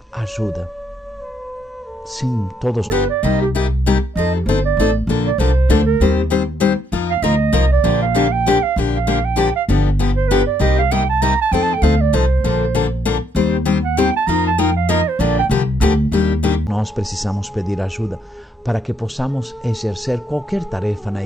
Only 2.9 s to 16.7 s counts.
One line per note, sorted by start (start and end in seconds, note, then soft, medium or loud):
2.90 3.05 G1 medium
2.90 3.03 D3 medium
2.90 3.03 F3 medium
2.90 3.03 B3 medium
2.90 3.03 D4 medium
2.90 3.03 G4 loud
2.90 3.09 B4 medium
3.09 3.24 D5 medium
3.23 3.97 C2 medium
3.23 3.43 C3 medium
3.23 3.44 G3 medium
3.23 3.44 A#3 medium
3.23 3.44 D#4 medium
3.23 3.44 G4 medium
3.23 3.41 D#5 medium
3.41 3.49 G4 medium
3.55 3.66 C3 medium
3.55 3.65 G3 medium
3.55 3.66 A#3 medium
3.55 3.66 D#4 medium
3.55 3.66 G4 medium
3.86 3.97 C3 medium
3.86 3.97 G3 medium
3.86 3.97 A#3 medium
3.86 3.97 D#4 loud
3.86 3.97 G4 loud
4.15 4.40 F2 medium
4.15 4.36 F3 medium
4.15 4.37 C4 medium
4.15 4.37 D#4 medium
4.15 4.37 A4 medium
4.15 4.33 D#5 medium
4.35 4.48 G4 medium
4.46 4.72 G1 medium
4.46 4.59 F3 medium
4.46 4.58 C4 medium
4.46 4.59 D#4 medium
4.46 4.59 A4 medium
4.46 4.65 C5 medium
4.65 4.94 D5 medium
4.77 5.03 A1 medium
4.77 4.89 F3 medium
4.77 4.89 C4 medium
4.77 4.90 D#4 medium
4.81 4.90 A4 loud
5.07 5.32 A#1 medium
5.07 5.28 D3 medium
5.07 5.28 F3 medium
5.07 5.29 A#3 medium
5.07 5.29 D4 medium
5.07 5.29 A4 medium
5.26 5.40 D5 medium
5.38 5.65 C2 medium
5.38 5.50 D3 medium
5.38 5.50 F3 medium
5.38 5.50 A#3 medium
5.38 5.50 D4 medium
5.38 5.50 A4 medium
5.38 5.85 C5 medium
5.69 5.95 D2 medium
5.69 5.80 D3 medium
5.69 5.80 F3 loud
5.69 5.81 A#3 medium
5.69 5.81 D4 medium
5.69 5.81 A4 medium
5.86 6.15 A#4 medium
6.00 6.74 D#2 medium
6.00 6.20 D#3 medium
6.00 6.21 G3 medium
6.00 6.21 C4 medium
6.00 6.21 G4 medium
6.00 6.21 C5 medium
6.30 6.41 D#3 medium
6.30 6.42 G3 medium
6.30 6.42 C4 medium
6.30 6.42 G4 medium
6.30 6.42 C5 medium
6.60 6.72 D#3 medium
6.60 6.72 G3 medium
6.60 6.72 C4 loud
6.60 6.72 G4 medium
6.60 6.72 C5 loud
6.92 7.17 F2 medium
6.92 7.12 F3 medium
6.92 7.12 A#3 medium
6.92 7.13 D#4 medium
6.92 7.12 F4 medium
6.92 7.12 A#4 medium
7.10 7.24 F5 loud
7.22 7.49 D2 medium
7.22 7.33 F3 medium
7.22 7.34 A#3 medium
7.22 7.34 D#4 medium
7.22 7.34 F4 medium
7.22 7.34 A#4 medium
7.22 7.71 D#5 loud
7.53 7.79 C2 medium
7.53 7.64 F3 loud
7.53 7.64 A#3 medium
7.53 7.64 D#4 loud
7.53 7.64 F4 medium
7.53 7.65 A#4 loud
7.72 8.00 D5 loud
7.84 8.57 A#1 medium
7.84 8.04 D3 medium
7.84 8.04 F3 medium
7.84 8.04 A#3 medium
7.84 8.04 D4 medium
7.84 8.04 G4 medium
8.02 8.33 F5 loud
8.15 8.26 D3 medium
8.15 8.26 F3 medium
8.15 8.26 A#3 medium
8.15 8.26 D4 medium
8.15 8.26 G4 medium
8.32 8.64 G5 loud
8.46 8.57 D3 medium
8.46 8.57 F3 medium
8.46 8.57 A#3 medium
8.46 8.57 D4 loud
8.46 8.57 G4 loud
8.63 8.76 F5 loud
8.76 9.50 A#1 medium
8.76 8.97 D3 medium
8.76 8.97 F3 medium
8.76 8.97 A#3 medium
8.76 8.97 D4 medium
8.76 8.97 G4 medium
8.95 9.26 F5 medium
9.07 9.18 D3 medium
9.07 9.18 F3 medium
9.07 9.18 A#3 medium
9.07 9.18 D4 medium
9.07 9.18 G4 medium
9.25 9.55 G5 loud
9.36 9.48 D3 medium
9.36 9.48 F3 medium
9.36 9.48 A#3 medium
9.36 9.48 D4 loud
9.36 9.48 G4 loud
9.55 9.63 F5 loud
9.68 10.42 G1 medium
9.68 9.88 D3 medium
9.68 9.88 F3 medium
9.68 9.89 B3 medium
9.68 9.89 D4 medium
9.68 9.89 G4 medium
9.99 10.10 D3 medium
9.99 10.10 F3 medium
9.99 10.10 B3 medium
9.99 10.11 D4 medium
9.99 10.10 G4 medium
10.16 10.29 C5 loud
10.28 10.41 D3 medium
10.28 10.41 F3 loud
10.28 10.41 B3 medium
10.28 10.41 D4 medium
10.28 10.41 G4 loud
10.28 10.46 B4 medium
10.46 10.62 D5 medium
10.59 11.34 C2 medium
10.59 10.80 C3 medium
10.59 10.80 G3 medium
10.59 10.80 A#3 medium
10.59 10.80 D#4 medium
10.59 10.80 G4 medium
10.59 10.78 D#5 medium
10.78 10.93 F5 loud
10.91 11.02 C3 medium
10.91 11.02 G3 medium
10.91 11.02 A#3 medium
10.91 11.02 D#4 loud
10.91 11.02 G4 medium
10.91 11.09 G5 loud
11.09 11.23 A5 loud
11.22 11.33 C3 medium
11.22 11.33 G3 medium
11.22 11.33 A#3 medium
11.22 11.33 D#4 medium
11.22 11.33 G4 loud
11.22 11.40 A#5 loud
11.41 11.54 A5 loud
11.51 11.76 F2 medium
11.51 11.72 F3 medium
11.51 11.73 C4 medium
11.51 11.73 D#4 medium
11.51 11.73 A4 medium
11.51 11.64 G5 medium
11.63 11.74 A5 loud
11.73 11.84 G5 medium
11.82 12.08 D2 medium
11.82 11.93 F3 medium
11.82 11.94 C4 medium
11.82 11.94 D#4 medium
11.82 11.94 A4 medium
11.82 12.02 F5 medium
12.01 12.16 D5 loud
12.13 12.39 C2 medium
12.13 12.24 F3 medium
12.13 12.24 C4 medium
12.13 12.25 D#4 medium
12.13 12.24 A4 medium
12.13 13.06 C5 medium
12.44 13.18 A#1 medium
12.44 12.64 D3 medium
12.44 12.64 F3 medium
12.44 12.64 A#3 medium
12.44 12.64 D4 medium
12.44 12.65 A4 medium
12.75 12.86 D3 medium
12.75 12.86 F3 medium
12.75 12.86 A#3 medium
12.75 12.86 D4 medium
12.75 12.86 A4 medium
13.05 13.16 D3 medium
13.05 13.16 F3 medium
13.05 13.16 A#3 loud
13.05 13.17 D4 loud
13.05 13.17 A4 loud
13.35 14.09 D#2 medium
13.35 13.56 D#3 medium
13.35 13.56 G3 medium
13.35 13.56 C4 medium
13.35 13.56 G4 medium
13.35 13.56 C5 medium
13.65 13.77 D#3 medium
13.65 13.77 G3 medium
13.65 13.77 C4 medium
13.65 13.77 G4 medium
13.65 13.77 C5 medium
13.84 13.99 F#5 loud
13.97 14.08 D#3 medium
13.97 14.09 G3 medium
13.97 14.09 C4 medium
13.97 14.09 G4 medium
13.97 14.09 C5 loud
13.97 14.15 G5 medium
14.16 14.28 A5 loud
14.27 15.01 F2 medium
14.27 14.48 F3 medium
14.27 14.48 A#3 medium
14.27 14.48 D#4 medium
14.27 14.48 F4 medium
14.27 14.48 A#4 medium
14.27 14.46 A#5 loud
14.47 14.61 A5 loud
14.58 14.69 F3 medium
14.58 14.69 A#3 medium
14.58 14.69 D#4 medium
14.58 14.70 F4 medium
14.58 14.69 A#4 medium
14.58 14.76 G5 medium
14.76 14.91 F5 medium
14.89 15.00 F3 medium
14.89 15.00 A#3 medium
14.89 15.00 D#4 loud
14.89 15.00 F4 loud
14.89 15.00 A#4 loud
14.89 15.10 D#5 loud
15.08 15.21 C5 loud
15.19 15.44 A#1 medium
15.19 15.39 D3 medium
15.19 15.40 F3 medium
15.19 15.40 A#3 medium
15.19 15.40 D4 medium
15.19 15.40 G4 medium
15.19 15.38 D5 medium
15.39 15.46 G5 loud
15.49 15.76 C2 medium
15.49 15.61 D3 medium
15.49 15.62 F3 medium
15.49 15.62 A#3 medium
15.49 15.62 D4 medium
15.49 15.62 G4 medium
15.80 16.07 D2 medium
15.80 15.92 D3 loud
15.80 15.92 F3 loud
15.80 15.92 A#3 loud
15.80 15.93 D4 loud
15.80 15.93 G4 loud
16.11 16.67 D#2 medium
16.11 16.32 D#3 medium
16.11 16.32 G3 medium
16.11 16.32 A#3 medium
16.11 16.32 D4 medium
16.11 16.32 G4 medium
16.43 16.53 D#3 medium
16.43 16.54 G3 medium
16.43 16.54 A#3 medium
16.43 16.54 D4 medium
16.43 16.54 G4 medium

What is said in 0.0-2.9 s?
ajuda. Sim, todos